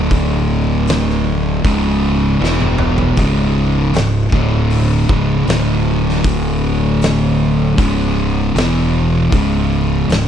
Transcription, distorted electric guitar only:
0, 0, Header, 1, 2, 480
1, 0, Start_track
1, 0, Tempo, 767263
1, 69, Time_signature, 4, 2, 24, 8
1, 6429, End_track
2, 0, Start_track
2, 0, Title_t, "Distorted electric guitar"
2, 0, Program_c, 0, 30
2, 0, Note_on_c, 0, 38, 86
2, 0, Note_on_c, 0, 45, 98
2, 0, Note_on_c, 0, 50, 100
2, 1024, Note_off_c, 0, 38, 0
2, 1027, Note_off_c, 0, 45, 0
2, 1027, Note_off_c, 0, 50, 0
2, 1029, Note_on_c, 0, 37, 84
2, 1036, Note_on_c, 0, 44, 89
2, 1037, Note_on_c, 0, 49, 96
2, 1500, Note_off_c, 0, 37, 0
2, 1502, Note_on_c, 0, 40, 99
2, 1505, Note_off_c, 0, 44, 0
2, 1505, Note_off_c, 0, 49, 0
2, 1508, Note_on_c, 0, 47, 92
2, 1508, Note_on_c, 0, 52, 95
2, 1980, Note_off_c, 0, 40, 0
2, 1983, Note_off_c, 0, 47, 0
2, 1983, Note_off_c, 0, 52, 0
2, 1987, Note_on_c, 0, 37, 87
2, 1994, Note_on_c, 0, 44, 88
2, 1995, Note_on_c, 0, 49, 99
2, 2461, Note_off_c, 0, 37, 0
2, 2462, Note_off_c, 0, 44, 0
2, 2467, Note_off_c, 0, 49, 0
2, 2468, Note_on_c, 0, 37, 68
2, 2469, Note_on_c, 0, 44, 65
2, 2662, Note_off_c, 0, 37, 0
2, 2663, Note_off_c, 0, 44, 0
2, 2705, Note_on_c, 0, 38, 89
2, 2709, Note_on_c, 0, 45, 89
2, 2712, Note_on_c, 0, 50, 94
2, 3180, Note_off_c, 0, 38, 0
2, 3182, Note_on_c, 0, 37, 99
2, 3183, Note_off_c, 0, 45, 0
2, 3185, Note_off_c, 0, 50, 0
2, 3187, Note_on_c, 0, 44, 96
2, 3192, Note_on_c, 0, 49, 96
2, 3412, Note_off_c, 0, 37, 0
2, 3415, Note_on_c, 0, 38, 92
2, 3417, Note_off_c, 0, 44, 0
2, 3420, Note_on_c, 0, 45, 98
2, 3421, Note_off_c, 0, 49, 0
2, 3423, Note_on_c, 0, 50, 105
2, 4856, Note_off_c, 0, 38, 0
2, 4859, Note_off_c, 0, 45, 0
2, 4860, Note_off_c, 0, 50, 0
2, 4863, Note_on_c, 0, 37, 81
2, 4866, Note_on_c, 0, 44, 97
2, 4872, Note_on_c, 0, 49, 109
2, 5340, Note_off_c, 0, 37, 0
2, 5342, Note_off_c, 0, 44, 0
2, 5345, Note_off_c, 0, 49, 0
2, 5347, Note_on_c, 0, 40, 87
2, 5354, Note_on_c, 0, 47, 91
2, 5356, Note_on_c, 0, 52, 106
2, 5823, Note_off_c, 0, 40, 0
2, 5826, Note_off_c, 0, 47, 0
2, 5827, Note_off_c, 0, 52, 0
2, 5828, Note_on_c, 0, 37, 90
2, 5831, Note_on_c, 0, 44, 93
2, 5836, Note_on_c, 0, 49, 98
2, 6303, Note_off_c, 0, 37, 0
2, 6305, Note_off_c, 0, 44, 0
2, 6307, Note_off_c, 0, 49, 0
2, 6313, Note_on_c, 0, 37, 58
2, 6315, Note_on_c, 0, 44, 65
2, 6429, Note_off_c, 0, 37, 0
2, 6429, Note_off_c, 0, 44, 0
2, 6429, End_track
0, 0, End_of_file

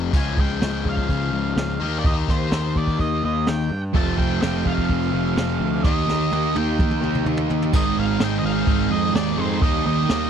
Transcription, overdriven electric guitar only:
0, 0, Header, 1, 2, 480
1, 0, Start_track
1, 0, Tempo, 473934
1, 139, Time_signature, 4, 2, 24, 8
1, 10424, End_track
2, 0, Start_track
2, 0, Title_t, "Overdriven electric guitar"
2, 0, Program_c, 0, 29
2, 0, Note_on_c, 0, 41, 75
2, 0, Note_on_c, 0, 48, 90
2, 0, Note_on_c, 0, 53, 93
2, 114, Note_off_c, 0, 48, 0
2, 118, Note_on_c, 0, 49, 90
2, 119, Note_off_c, 0, 53, 0
2, 130, Note_off_c, 0, 41, 0
2, 131, Note_on_c, 0, 53, 88
2, 139, Note_on_c, 0, 56, 93
2, 146, Note_on_c, 0, 61, 86
2, 154, Note_on_c, 0, 65, 85
2, 1803, Note_off_c, 0, 49, 0
2, 1810, Note_off_c, 0, 53, 0
2, 1814, Note_off_c, 0, 56, 0
2, 1818, Note_off_c, 0, 61, 0
2, 1820, Note_on_c, 0, 51, 83
2, 1822, Note_off_c, 0, 65, 0
2, 1835, Note_on_c, 0, 58, 87
2, 1844, Note_on_c, 0, 63, 94
2, 1851, Note_on_c, 0, 67, 105
2, 3736, Note_off_c, 0, 51, 0
2, 3743, Note_off_c, 0, 58, 0
2, 3748, Note_off_c, 0, 63, 0
2, 3751, Note_off_c, 0, 67, 0
2, 3990, Note_on_c, 0, 41, 87
2, 3999, Note_on_c, 0, 48, 89
2, 4004, Note_on_c, 0, 53, 91
2, 4008, Note_on_c, 0, 57, 89
2, 4015, Note_on_c, 0, 60, 96
2, 4021, Note_on_c, 0, 65, 107
2, 5900, Note_off_c, 0, 41, 0
2, 5905, Note_off_c, 0, 48, 0
2, 5907, Note_off_c, 0, 53, 0
2, 5909, Note_off_c, 0, 57, 0
2, 5913, Note_off_c, 0, 60, 0
2, 5916, Note_off_c, 0, 65, 0
2, 5921, Note_on_c, 0, 51, 86
2, 5935, Note_on_c, 0, 58, 92
2, 5944, Note_on_c, 0, 63, 97
2, 5959, Note_on_c, 0, 67, 107
2, 7821, Note_off_c, 0, 51, 0
2, 7829, Note_off_c, 0, 58, 0
2, 7833, Note_off_c, 0, 63, 0
2, 7833, Note_on_c, 0, 44, 99
2, 7840, Note_on_c, 0, 51, 95
2, 7841, Note_off_c, 0, 67, 0
2, 7847, Note_on_c, 0, 56, 96
2, 7853, Note_on_c, 0, 60, 103
2, 7856, Note_on_c, 0, 63, 105
2, 7866, Note_on_c, 0, 68, 111
2, 8293, Note_off_c, 0, 56, 0
2, 8305, Note_on_c, 0, 56, 77
2, 8307, Note_off_c, 0, 60, 0
2, 8319, Note_on_c, 0, 60, 80
2, 8323, Note_off_c, 0, 68, 0
2, 8327, Note_off_c, 0, 63, 0
2, 8331, Note_on_c, 0, 63, 85
2, 8335, Note_on_c, 0, 68, 77
2, 8542, Note_off_c, 0, 68, 0
2, 8550, Note_off_c, 0, 44, 0
2, 8554, Note_off_c, 0, 51, 0
2, 8554, Note_off_c, 0, 63, 0
2, 8554, Note_on_c, 0, 68, 80
2, 8562, Note_off_c, 0, 60, 0
2, 8566, Note_on_c, 0, 63, 65
2, 8571, Note_off_c, 0, 56, 0
2, 8574, Note_on_c, 0, 60, 64
2, 8583, Note_on_c, 0, 56, 62
2, 8768, Note_off_c, 0, 56, 0
2, 8780, Note_on_c, 0, 56, 71
2, 8784, Note_off_c, 0, 60, 0
2, 8795, Note_off_c, 0, 63, 0
2, 8796, Note_on_c, 0, 60, 82
2, 8802, Note_off_c, 0, 68, 0
2, 8807, Note_on_c, 0, 63, 84
2, 8814, Note_on_c, 0, 68, 86
2, 9009, Note_off_c, 0, 68, 0
2, 9021, Note_on_c, 0, 68, 75
2, 9029, Note_off_c, 0, 63, 0
2, 9037, Note_off_c, 0, 60, 0
2, 9041, Note_off_c, 0, 56, 0
2, 9041, Note_on_c, 0, 63, 72
2, 9050, Note_on_c, 0, 60, 63
2, 9053, Note_on_c, 0, 56, 61
2, 9267, Note_on_c, 0, 44, 91
2, 9269, Note_off_c, 0, 56, 0
2, 9269, Note_on_c, 0, 51, 101
2, 9270, Note_off_c, 0, 60, 0
2, 9278, Note_off_c, 0, 63, 0
2, 9281, Note_on_c, 0, 56, 94
2, 9283, Note_on_c, 0, 60, 95
2, 9284, Note_off_c, 0, 68, 0
2, 9290, Note_on_c, 0, 63, 105
2, 9296, Note_on_c, 0, 68, 112
2, 9729, Note_off_c, 0, 44, 0
2, 9730, Note_off_c, 0, 51, 0
2, 9736, Note_off_c, 0, 56, 0
2, 9737, Note_off_c, 0, 60, 0
2, 9741, Note_off_c, 0, 63, 0
2, 9744, Note_off_c, 0, 68, 0
2, 9744, Note_on_c, 0, 51, 96
2, 9750, Note_on_c, 0, 55, 93
2, 9764, Note_on_c, 0, 58, 101
2, 9770, Note_on_c, 0, 63, 111
2, 9775, Note_on_c, 0, 67, 113
2, 10212, Note_off_c, 0, 55, 0
2, 10224, Note_on_c, 0, 55, 82
2, 10226, Note_off_c, 0, 58, 0
2, 10236, Note_off_c, 0, 63, 0
2, 10239, Note_on_c, 0, 58, 79
2, 10245, Note_off_c, 0, 67, 0
2, 10248, Note_on_c, 0, 63, 78
2, 10257, Note_on_c, 0, 67, 84
2, 10424, Note_off_c, 0, 51, 0
2, 10424, Note_off_c, 0, 55, 0
2, 10424, Note_off_c, 0, 58, 0
2, 10424, Note_off_c, 0, 63, 0
2, 10424, Note_off_c, 0, 67, 0
2, 10424, End_track
0, 0, End_of_file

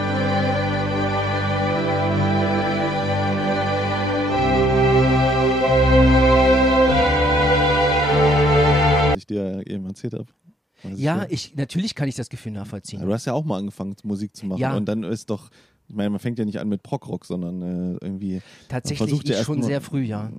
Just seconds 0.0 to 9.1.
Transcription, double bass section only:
0, 0, Header, 1, 2, 480
1, 0, Start_track
1, 0, Key_signature, 1, "major"
1, 0, Tempo, 811908
1, 1503, Tempo, 878477
1, 2461, Time_signature, 12, 3, 24, 8
1, 3423, Tempo, 804290
1, 5268, End_track
2, 0, Start_track
2, 0, Title_t, "Double bass section"
2, 0, Program_c, 0, 48
2, 0, Note_on_c, 0, 31, 39
2, 218, Note_off_c, 0, 31, 0
2, 303, Note_on_c, 0, 31, 42
2, 938, Note_off_c, 0, 31, 0
2, 1025, Note_on_c, 0, 31, 43
2, 1650, Note_off_c, 0, 31, 0
2, 1732, Note_on_c, 0, 31, 50
2, 2376, Note_off_c, 0, 31, 0
2, 2460, Note_on_c, 0, 36, 48
2, 3110, Note_off_c, 0, 36, 0
2, 3193, Note_on_c, 0, 36, 53
2, 3828, Note_off_c, 0, 36, 0
2, 3913, Note_on_c, 0, 38, 53
2, 4551, Note_off_c, 0, 38, 0
2, 4637, Note_on_c, 0, 38, 54
2, 5260, Note_off_c, 0, 38, 0
2, 5268, End_track
0, 0, End_of_file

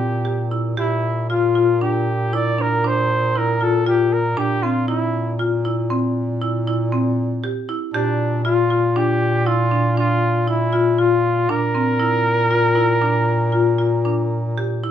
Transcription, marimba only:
0, 0, Header, 1, 2, 480
1, 0, Start_track
1, 0, Tempo, 518135
1, 719, Time_signature, 7, 2, 24, 8
1, 2632, Tempo, 508906
1, 12232, Tempo, 520382
1, 13974, End_track
2, 0, Start_track
2, 0, Title_t, "Marimba"
2, 0, Program_c, 0, 12
2, 232, Note_on_c, 0, 67, 60
2, 356, Note_off_c, 0, 67, 0
2, 476, Note_on_c, 0, 64, 52
2, 600, Note_off_c, 0, 64, 0
2, 717, Note_on_c, 0, 67, 71
2, 963, Note_off_c, 0, 67, 0
2, 1203, Note_on_c, 0, 65, 60
2, 1324, Note_off_c, 0, 65, 0
2, 1440, Note_on_c, 0, 65, 56
2, 1562, Note_off_c, 0, 65, 0
2, 1681, Note_on_c, 0, 62, 60
2, 1924, Note_off_c, 0, 62, 0
2, 2161, Note_on_c, 0, 64, 60
2, 2281, Note_off_c, 0, 64, 0
2, 2395, Note_on_c, 0, 62, 54
2, 2516, Note_off_c, 0, 62, 0
2, 2636, Note_on_c, 0, 62, 60
2, 2882, Note_off_c, 0, 62, 0
2, 3117, Note_on_c, 0, 64, 57
2, 3240, Note_off_c, 0, 64, 0
2, 3354, Note_on_c, 0, 65, 58
2, 3478, Note_off_c, 0, 65, 0
2, 3597, Note_on_c, 0, 65, 65
2, 3843, Note_off_c, 0, 65, 0
2, 4075, Note_on_c, 0, 62, 73
2, 4199, Note_off_c, 0, 62, 0
2, 4322, Note_on_c, 0, 60, 57
2, 4445, Note_off_c, 0, 60, 0
2, 4557, Note_on_c, 0, 64, 61
2, 4805, Note_off_c, 0, 64, 0
2, 5040, Note_on_c, 0, 65, 58
2, 5164, Note_off_c, 0, 65, 0
2, 5281, Note_on_c, 0, 64, 58
2, 5406, Note_off_c, 0, 64, 0
2, 5520, Note_on_c, 0, 60, 62
2, 5767, Note_off_c, 0, 60, 0
2, 6003, Note_on_c, 0, 64, 63
2, 6127, Note_off_c, 0, 64, 0
2, 6247, Note_on_c, 0, 64, 65
2, 6370, Note_off_c, 0, 64, 0
2, 6482, Note_on_c, 0, 60, 62
2, 6729, Note_off_c, 0, 60, 0
2, 6966, Note_on_c, 0, 67, 63
2, 7088, Note_off_c, 0, 67, 0
2, 7204, Note_on_c, 0, 64, 59
2, 7326, Note_off_c, 0, 64, 0
2, 7444, Note_on_c, 0, 67, 76
2, 7687, Note_off_c, 0, 67, 0
2, 7921, Note_on_c, 0, 65, 66
2, 8042, Note_off_c, 0, 65, 0
2, 8162, Note_on_c, 0, 65, 62
2, 8283, Note_off_c, 0, 65, 0
2, 8404, Note_on_c, 0, 62, 64
2, 8646, Note_off_c, 0, 62, 0
2, 8879, Note_on_c, 0, 64, 63
2, 9000, Note_off_c, 0, 64, 0
2, 9115, Note_on_c, 0, 62, 61
2, 9237, Note_off_c, 0, 62, 0
2, 9358, Note_on_c, 0, 62, 66
2, 9601, Note_off_c, 0, 62, 0
2, 9833, Note_on_c, 0, 64, 56
2, 9955, Note_off_c, 0, 64, 0
2, 10069, Note_on_c, 0, 65, 61
2, 10192, Note_off_c, 0, 65, 0
2, 10311, Note_on_c, 0, 65, 65
2, 10556, Note_off_c, 0, 65, 0
2, 10791, Note_on_c, 0, 62, 74
2, 10913, Note_off_c, 0, 62, 0
2, 11032, Note_on_c, 0, 60, 58
2, 11154, Note_off_c, 0, 60, 0
2, 11266, Note_on_c, 0, 64, 61
2, 11513, Note_off_c, 0, 64, 0
2, 11749, Note_on_c, 0, 65, 60
2, 11872, Note_off_c, 0, 65, 0
2, 11982, Note_on_c, 0, 64, 57
2, 12107, Note_off_c, 0, 64, 0
2, 12229, Note_on_c, 0, 62, 57
2, 12472, Note_off_c, 0, 62, 0
2, 12697, Note_on_c, 0, 65, 60
2, 12821, Note_off_c, 0, 65, 0
2, 12937, Note_on_c, 0, 65, 56
2, 13063, Note_off_c, 0, 65, 0
2, 13183, Note_on_c, 0, 62, 53
2, 13432, Note_off_c, 0, 62, 0
2, 13667, Note_on_c, 0, 67, 61
2, 13791, Note_off_c, 0, 67, 0
2, 13908, Note_on_c, 0, 64, 52
2, 13974, Note_off_c, 0, 64, 0
2, 13974, End_track
0, 0, End_of_file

